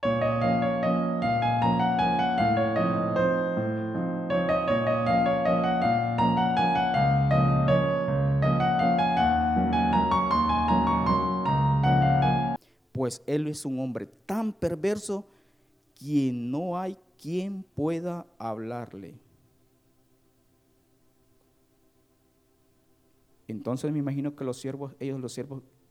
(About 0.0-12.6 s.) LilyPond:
<<
  \new Staff \with { instrumentName = "Grand piano" } { \time 3/4 \key bes \minor \tempo 4 = 157 des''8 ees''8 f''8 des''8 ees''4 | f''8 aes''8 bes''8 ges''8 aes''8 ges''8 | f''8 des''8 ees''4 c''4~ | c''2 des''8 ees''8 |
des''8 ees''8 f''8 des''8 ees''8 ges''8 | f''4 bes''8 ges''8 aes''8 ges''8 | f''4 ees''4 des''4~ | des''4 ees''8 ges''8 f''8 aes''8 |
ges''4. aes''8 bes''8 des'''8 | c'''8 aes''8 bes''8 des'''8 c'''4 | bes''4 ges''8 f''8 aes''4 | }
  \new Staff \with { instrumentName = "Grand piano" } { \time 3/4 \key bes \minor bes,4 <f bes des'>4 <f bes des'>4 | bes,4 <f bes des'>4 <f bes des'>4 | a,4 <f c' ees'>4 <f c' ees'>4 | a,4 <f c' ees'>4 <f c' ees'>4 |
bes,4 <f bes des'>4 <f bes des'>4 | bes,4 <f bes des'>4 <f bes des'>4 | des,4 <f bes des'>4 <f bes des'>4 | des,4 <f bes des'>4 <f bes des'>4 |
ees,4 <ges bes des'>4 <ges bes des'>4 | ees,4 <ges bes des'>4 <ges bes des'>4 | des,4 <f bes des'>4 <f bes des'>4 | }
>>